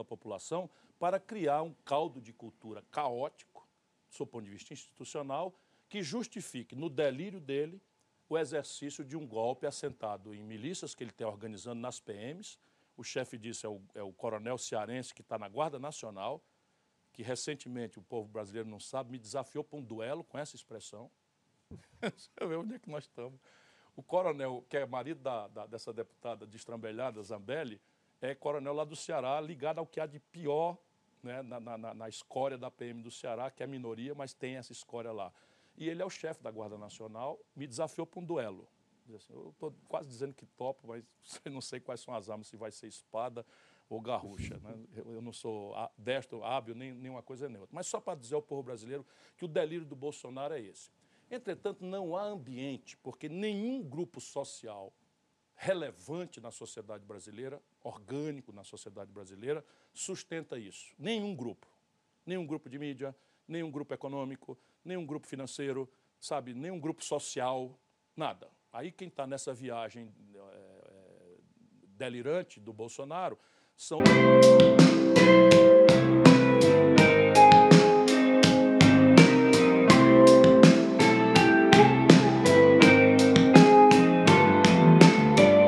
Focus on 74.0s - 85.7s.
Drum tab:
HH |x-x-x-x-x-x-x-x-|x-x-x-x-x-x-x-x-|x-x-x-x-x-x-x-x-|x-x-x-x-x-x-x-x-|
SD |----o-o-----o---|----o-------o---|----o-o-----o---|----o-------o---|
BD |o--o----o-o-----|o--o----o-o-----|o--o----o-o-----|o--o--o-o-o---o-|